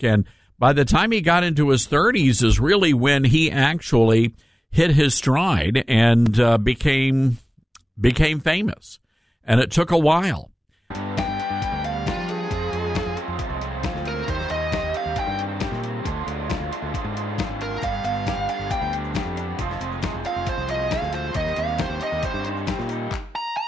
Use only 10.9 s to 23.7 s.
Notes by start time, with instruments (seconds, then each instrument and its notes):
Already playing: overdriven electric guitar G2 G3 B3 D4 G4
10.95 fingered electric bass G2, overdriven electric guitar B3, closed hi-hat
11.17 overdriven electric guitar G4, lead electric guitar G5, kick, snare, closed hi-hat
11.28 fingered electric bass G2
11.38 overdriven electric guitar G3 B3 D4 G4, closed hi-hat
11.50 fingered electric bass G2
11.62 overdriven electric guitar G3, kick, closed hi-hat
11.72 fingered electric bass D2
11.84 overdriven electric guitar D4, lead electric guitar F5, closed hi-hat
12.06 lead electric guitar F4, overdriven electric guitar G4, kick, snare, closed hi-hat
12.17 fingered electric bass F3, snare
12.29 overdriven electric guitar D4, lead electric guitar G#4, closed hi-hat
12.50 fingered electric bass F2, overdriven electric guitar F3 G#3 C4 F4, kick, closed hi-hat
12.72 fingered electric bass F2, overdriven electric guitar G#3, closed hi-hat
12.95 overdriven electric guitar F4, kick, snare, closed hi-hat
13.06 fingered electric bass F2
13.17 overdriven electric guitar F3 G#3 C4 F4, closed hi-hat
13.28 fingered electric bass F2
13.39 overdriven electric guitar F3, kick, closed hi-hat
13.50 fingered electric bass C2
13.61 overdriven electric guitar C4, closed hi-hat
13.83 overdriven electric guitar F4, kick, snare, closed hi-hat
13.94 fingered electric bass D2, snare
14.05 overdriven electric guitar C4, lead electric guitar A#4, closed hi-hat
14.27 fingered electric bass D#2, overdriven electric guitar D#3 G3 C4 G4, lead electric guitar C5, kick, closed hi-hat
14.41 snare
14.50 fingered electric bass D#2, overdriven electric guitar G3, lead electric guitar D#5, closed hi-hat
14.72 overdriven electric guitar G4, kick, snare, closed hi-hat
14.83 fingered electric bass D#2
14.93 overdriven electric guitar D#3 G3 C4 G4, closed hi-hat
14.97 lead electric guitar F5
15.06 fingered electric bass D#2
15.16 overdriven electric guitar D#3, lead electric guitar G5, kick, closed hi-hat
15.27 fingered electric bass G2
15.38 overdriven electric guitar C4, closed hi-hat
15.60 overdriven electric guitar G4, kick, snare, closed hi-hat
15.71 fingered electric bass A#2, snare
15.82 overdriven electric guitar C4, closed hi-hat
16.04 fingered electric bass D2, overdriven electric guitar D3 G#3 D4 F4, kick, closed hi-hat
16.26 fingered electric bass D2, overdriven electric guitar G#3, closed hi-hat
16.49 overdriven electric guitar F4, kick, snare, closed hi-hat
16.60 fingered electric bass D2
16.70 overdriven electric guitar D3 G#3 D4 F4, closed hi-hat
16.82 fingered electric bass D2
16.94 overdriven electric guitar D3, kick, closed hi-hat
17.04 fingered electric bass G#2
17.16 overdriven electric guitar D4, closed hi-hat
17.38 overdriven electric guitar F4, kick, snare, closed hi-hat
17.49 fingered electric bass G#1
17.59 overdriven electric guitar D4, lead electric guitar A#4, closed hi-hat
17.81 fingered electric bass G1, overdriven electric guitar G2 D3 G3 B3 D4, lead electric guitar F5, kick, closed hi-hat, shaker
17.93 shaker
18.04 fingered electric bass G1, overdriven electric guitar B3, lead electric guitar F5, closed hi-hat, shaker
18.15 shaker
18.26 overdriven electric guitar G4, kick, snare, closed hi-hat, shaker
18.37 fingered electric bass G1
18.48 overdriven electric guitar G2 D3 G3 B3 D4, lead electric guitar F5, closed hi-hat, shaker
18.59 fingered electric bass G1, shaker
18.70 overdriven electric guitar G3, lead electric guitar G5, kick, closed hi-hat, shaker
18.81 fingered electric bass D2, shaker
18.93 overdriven electric guitar D4, closed hi-hat
19.04 shaker
19.14 overdriven electric guitar G4, kick, snare, closed hi-hat, shaker
19.25 fingered electric bass F2, shaker
19.37 overdriven electric guitar D4, closed hi-hat, shaker
19.58 fingered electric bass F1, overdriven electric guitar F3 G#3 C4 F4, kick, closed hi-hat, shaker
19.70 snare, shaker
19.80 fingered electric bass F1, overdriven electric guitar C4, closed hi-hat, shaker
19.92 shaker
20.02 overdriven electric guitar G#4, kick, snare, closed hi-hat, shaker
20.14 fingered electric bass F1
20.24 overdriven electric guitar F3 G#3 C4 F4, lead electric guitar F5, closed hi-hat, shaker
20.36 fingered electric bass F1, shaker
20.46 overdriven electric guitar F3, lead electric guitar C5, kick, closed hi-hat, shaker
20.58 fingered electric bass C2, shaker
20.69 overdriven electric guitar F4, lead electric guitar D#5, closed hi-hat, shaker
20.81 shaker
20.91 overdriven electric guitar G#4, lead electric guitar F5, kick, snare, closed hi-hat, shaker
21.02 fingered electric bass D2, snare, shaker
21.13 overdriven electric guitar F4, lead electric guitar C5, closed hi-hat, shaker
21.34 fingered electric bass D#2, overdriven electric guitar D#3 G3 C4 G4, lead electric guitar D#5, kick, closed hi-hat, shaker
21.47 snare, shaker
21.56 fingered electric bass D#2, overdriven electric guitar C4, lead electric guitar F5, closed hi-hat, shaker
21.68 shaker
21.78 overdriven electric guitar G4, lead electric guitar C5, kick, snare, closed hi-hat, shaker
21.90 fingered electric bass D#2
22.01 overdriven electric guitar D#3 G3 C4 D#4 G4, lead electric guitar D#5, closed hi-hat, shaker
22.12 fingered electric bass D#2, shaker
22.23 overdriven electric guitar G3, lead electric guitar C5, kick, closed hi-hat, shaker
22.34 fingered electric bass G2, shaker
22.45 overdriven electric guitar D#4, closed hi-hat
22.56 shaker
22.67 overdriven electric guitar G4, kick, snare, closed hi-hat, shaker
22.79 fingered electric bass A#2, snare, shaker
22.89 overdriven electric guitar D#4, closed hi-hat, shaker
23.11 kick, clap
23.36 lead electric guitar A#5
23.57 lead electric guitar A#5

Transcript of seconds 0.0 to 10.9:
And by the time he got into his 30s, is really when he actually hit his stride and uh, became became famous. And it took a while.